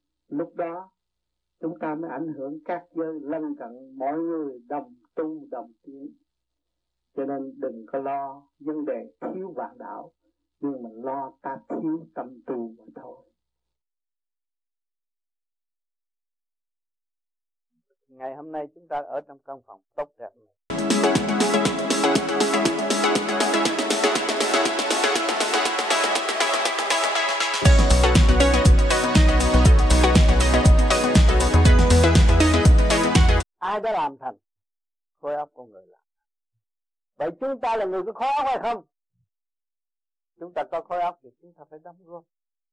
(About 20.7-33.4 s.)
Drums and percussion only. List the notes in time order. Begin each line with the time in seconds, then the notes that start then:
20.79 closed hi-hat
20.90 snare, open hi-hat
21.04 closed hi-hat
21.15 kick, snare, closed hi-hat
21.29 closed hi-hat
21.40 snare, open hi-hat
21.54 closed hi-hat
21.65 kick, snare, closed hi-hat
21.79 closed hi-hat
21.90 snare, open hi-hat
22.04 closed hi-hat
22.15 kick, snare, closed hi-hat
22.29 closed hi-hat
22.40 snare, open hi-hat
22.54 closed hi-hat
22.65 kick, snare, closed hi-hat
22.79 closed hi-hat
22.90 snare, open hi-hat
23.04 closed hi-hat
23.15 kick, snare, closed hi-hat
23.29 closed hi-hat
23.40 snare, open hi-hat
23.54 closed hi-hat
23.65 kick, snare, closed hi-hat
23.79 snare, closed hi-hat
23.90 snare, open hi-hat
24.04 snare, closed hi-hat
24.15 kick, snare, closed hi-hat
24.29 snare, closed hi-hat
24.40 snare, open hi-hat
24.54 snare, closed hi-hat
24.65 kick, snare, closed hi-hat
24.79 snare, closed hi-hat
24.90 snare, open hi-hat
25.04 snare, closed hi-hat
25.15 kick, snare, closed hi-hat
25.29 snare, closed hi-hat
25.40 snare, open hi-hat
25.54 snare, closed hi-hat
25.65 kick, snare, closed hi-hat
25.79 snare, closed hi-hat
25.90 snare, open hi-hat
26.04 snare, closed hi-hat
26.15 kick, snare, closed hi-hat
26.29 snare, closed hi-hat
26.40 snare, open hi-hat
26.54 snare, closed hi-hat
26.65 kick, snare, closed hi-hat
26.79 snare, closed hi-hat
26.90 snare, open hi-hat
27.04 snare, closed hi-hat
27.29 snare
27.40 snare
27.54 snare
27.65 kick, closed hi-hat, crash, shaker
27.79 snare, closed hi-hat
27.90 open hi-hat, shaker
28.04 snare, closed hi-hat
28.15 kick, snare, closed hi-hat, shaker
28.29 closed hi-hat
28.40 snare, open hi-hat, shaker
28.54 closed hi-hat
28.65 kick, closed hi-hat, shaker
28.79 closed hi-hat
28.90 open hi-hat, shaker
29.04 closed hi-hat
29.15 kick, snare, closed hi-hat, shaker
29.29 closed hi-hat
29.40 open hi-hat, shaker
29.54 snare, closed hi-hat
29.65 kick, closed hi-hat, shaker
29.79 closed hi-hat
29.90 open hi-hat, shaker
30.04 snare, closed hi-hat
30.15 kick, snare, closed hi-hat, shaker
30.29 snare, closed hi-hat
30.40 open hi-hat, shaker
30.54 closed hi-hat
30.65 kick, closed hi-hat, shaker
30.79 closed hi-hat
30.90 open hi-hat
31.04 closed hi-hat
31.15 kick, snare, closed hi-hat, shaker
31.29 closed hi-hat
31.40 open hi-hat, shaker
31.54 closed hi-hat
31.65 kick, closed hi-hat, shaker
31.79 snare, closed hi-hat
31.90 open hi-hat, shaker
32.04 snare, closed hi-hat
32.15 kick, snare, closed hi-hat, shaker
32.29 closed hi-hat
32.40 snare, open hi-hat, shaker
32.54 closed hi-hat
32.65 kick, closed hi-hat, shaker
32.78 closed hi-hat
32.90 open hi-hat, shaker
33.04 closed hi-hat
33.15 kick, snare, closed hi-hat, shaker
33.29 closed hi-hat